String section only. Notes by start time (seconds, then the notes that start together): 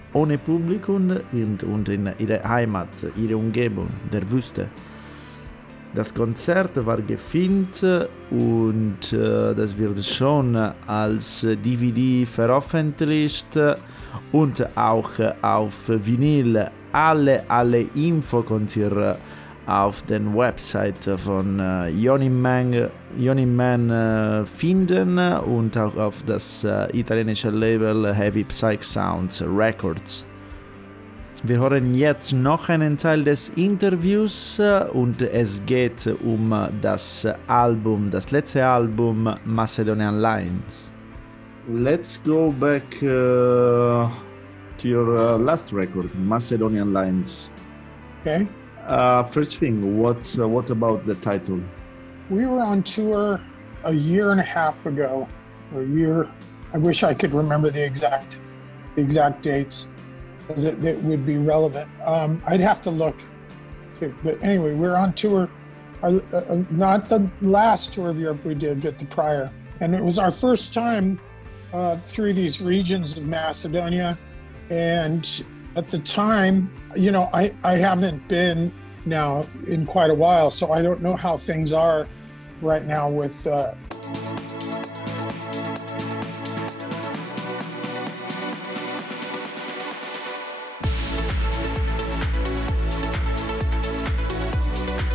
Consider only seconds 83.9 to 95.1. Already playing: A2 E3 C#4 A4 E5
87.14 B2 F#3 D4 B4 F#5
90.83 E3 A3 C#4
94.53 F#3 B3 D4